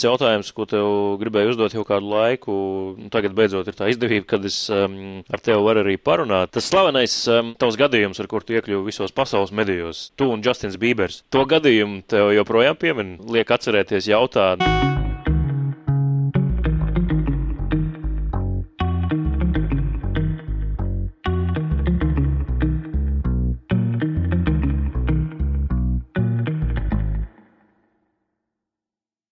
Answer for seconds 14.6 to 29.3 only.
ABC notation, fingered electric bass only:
X:1
M:4/4
L:1/16
Q:"Swing 16ths" 1/4=98
K:C#mix
V:1 name="Fingered electric bass" clef=bass
G,,, z G,,, z C,, C,2 z C,3 C, A,,,2 G,,,2 | G,,,3 F,,,2 z G,,,2 F,,,2 z E,,2 z C,,2 | G,,,3 F,,,2 z G,,,2 F,,,2 z E,,2 z C,,2 | C,,3 B,,,2 z C,,2 B,,,2 z A,,2 z E,,2 |
C,,3 B,,,2 z C,,2 B,,,2 z A,,2 z A,,, G,,, | G,,,2 z12 z2 |]